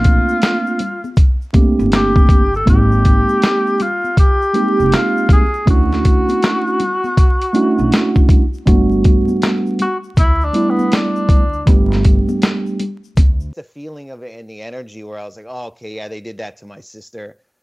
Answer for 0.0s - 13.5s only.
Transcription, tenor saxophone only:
0, 0, Header, 1, 2, 480
1, 0, Start_track
1, 0, Tempo, 750000
1, 1711, Time_signature, 4, 2, 24, 8
1, 8660, End_track
2, 0, Start_track
2, 0, Title_t, "Tenor saxophone"
2, 0, Program_c, 0, 66
2, 0, Note_on_c, 0, 65, 93
2, 732, Note_off_c, 0, 65, 0
2, 1249, Note_on_c, 0, 67, 100
2, 1607, Note_off_c, 0, 67, 0
2, 1639, Note_on_c, 0, 69, 86
2, 1713, Note_off_c, 0, 69, 0
2, 1724, Note_on_c, 0, 67, 104
2, 2446, Note_on_c, 0, 65, 89
2, 2456, Note_off_c, 0, 67, 0
2, 2679, Note_off_c, 0, 65, 0
2, 2683, Note_on_c, 0, 67, 97
2, 3166, Note_on_c, 0, 65, 92
2, 3175, Note_off_c, 0, 67, 0
2, 3399, Note_off_c, 0, 65, 0
2, 3406, Note_on_c, 0, 68, 94
2, 3622, Note_off_c, 0, 68, 0
2, 3647, Note_on_c, 0, 66, 91
2, 5294, Note_off_c, 0, 66, 0
2, 6281, Note_on_c, 0, 66, 93
2, 6384, Note_off_c, 0, 66, 0
2, 6521, Note_on_c, 0, 64, 96
2, 6682, Note_on_c, 0, 62, 89
2, 6691, Note_off_c, 0, 64, 0
2, 6846, Note_on_c, 0, 59, 77
2, 6856, Note_off_c, 0, 62, 0
2, 7004, Note_on_c, 0, 62, 85
2, 7014, Note_off_c, 0, 59, 0
2, 7478, Note_off_c, 0, 62, 0
2, 8660, End_track
0, 0, End_of_file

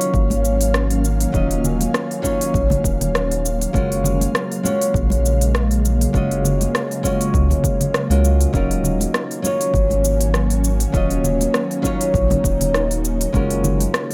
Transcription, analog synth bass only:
0, 0, Header, 1, 2, 480
1, 0, Start_track
1, 0, Tempo, 600000
1, 1072, Time_signature, 4, 2, 24, 8
1, 11306, End_track
2, 0, Start_track
2, 0, Title_t, "Analog synth bass"
2, 0, Program_c, 0, 38
2, 111, Note_on_c, 0, 32, 93
2, 1008, Note_off_c, 0, 32, 0
2, 1072, Note_on_c, 0, 27, 99
2, 1489, Note_off_c, 0, 27, 0
2, 2034, Note_on_c, 0, 34, 96
2, 2194, Note_off_c, 0, 34, 0
2, 2273, Note_on_c, 0, 27, 101
2, 2929, Note_off_c, 0, 27, 0
2, 2994, Note_on_c, 0, 30, 100
2, 3410, Note_off_c, 0, 30, 0
2, 3954, Note_on_c, 0, 34, 95
2, 4850, Note_off_c, 0, 34, 0
2, 4913, Note_on_c, 0, 30, 100
2, 5329, Note_off_c, 0, 30, 0
2, 5872, Note_on_c, 0, 37, 95
2, 6033, Note_off_c, 0, 37, 0
2, 6480, Note_on_c, 0, 37, 96
2, 6767, Note_off_c, 0, 37, 0
2, 6830, Note_on_c, 0, 27, 92
2, 7248, Note_off_c, 0, 27, 0
2, 7790, Note_on_c, 0, 32, 91
2, 8688, Note_off_c, 0, 32, 0
2, 8749, Note_on_c, 0, 27, 98
2, 9168, Note_off_c, 0, 27, 0
2, 9711, Note_on_c, 0, 34, 95
2, 9873, Note_off_c, 0, 34, 0
2, 9953, Note_on_c, 0, 27, 106
2, 10609, Note_off_c, 0, 27, 0
2, 10672, Note_on_c, 0, 30, 99
2, 11089, Note_off_c, 0, 30, 0
2, 11306, End_track
0, 0, End_of_file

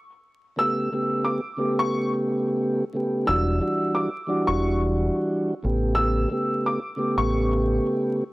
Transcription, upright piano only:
0, 0, Header, 1, 2, 480
1, 0, Start_track
1, 0, Tempo, 674157
1, 417, Time_signature, 4, 2, 24, 8
1, 5924, End_track
2, 0, Start_track
2, 0, Title_t, "Upright piano"
2, 0, Program_c, 0, 0
2, 418, Note_on_c, 0, 88, 107
2, 869, Note_off_c, 0, 88, 0
2, 886, Note_on_c, 0, 86, 76
2, 1240, Note_off_c, 0, 86, 0
2, 1275, Note_on_c, 0, 85, 93
2, 1488, Note_off_c, 0, 85, 0
2, 2330, Note_on_c, 0, 88, 112
2, 2785, Note_off_c, 0, 88, 0
2, 2810, Note_on_c, 0, 86, 77
2, 3162, Note_off_c, 0, 86, 0
2, 3185, Note_on_c, 0, 85, 90
2, 3402, Note_off_c, 0, 85, 0
2, 4236, Note_on_c, 0, 88, 101
2, 4698, Note_off_c, 0, 88, 0
2, 4743, Note_on_c, 0, 86, 80
2, 5089, Note_off_c, 0, 86, 0
2, 5110, Note_on_c, 0, 85, 88
2, 5325, Note_off_c, 0, 85, 0
2, 5924, End_track
0, 0, End_of_file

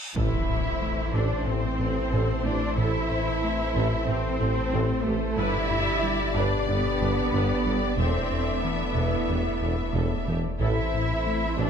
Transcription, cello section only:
0, 0, Header, 1, 2, 480
1, 0, Start_track
1, 0, Key_signature, 0, "minor"
1, 0, Tempo, 652174
1, 122, Time_signature, 4, 2, 24, 8
1, 8605, End_track
2, 0, Start_track
2, 0, Title_t, "Cello section"
2, 0, Program_c, 0, 48
2, 119, Note_on_c, 0, 64, 76
2, 811, Note_off_c, 0, 64, 0
2, 837, Note_on_c, 0, 62, 71
2, 1080, Note_off_c, 0, 62, 0
2, 1082, Note_on_c, 0, 60, 78
2, 1799, Note_on_c, 0, 62, 86
2, 1802, Note_off_c, 0, 60, 0
2, 2034, Note_on_c, 0, 64, 92
2, 2041, Note_off_c, 0, 62, 0
2, 2979, Note_off_c, 0, 64, 0
2, 2995, Note_on_c, 0, 60, 99
2, 3704, Note_off_c, 0, 60, 0
2, 3716, Note_on_c, 0, 57, 88
2, 3953, Note_on_c, 0, 64, 107
2, 3959, Note_off_c, 0, 57, 0
2, 4676, Note_on_c, 0, 62, 84
2, 4678, Note_off_c, 0, 64, 0
2, 4915, Note_on_c, 0, 59, 90
2, 4919, Note_off_c, 0, 62, 0
2, 5874, Note_on_c, 0, 60, 85
2, 5878, Note_off_c, 0, 59, 0
2, 6349, Note_off_c, 0, 60, 0
2, 6356, Note_on_c, 0, 59, 69
2, 7559, Note_off_c, 0, 59, 0
2, 7800, Note_on_c, 0, 64, 84
2, 8492, Note_off_c, 0, 64, 0
2, 8520, Note_on_c, 0, 62, 84
2, 8605, Note_off_c, 0, 62, 0
2, 8605, End_track
0, 0, End_of_file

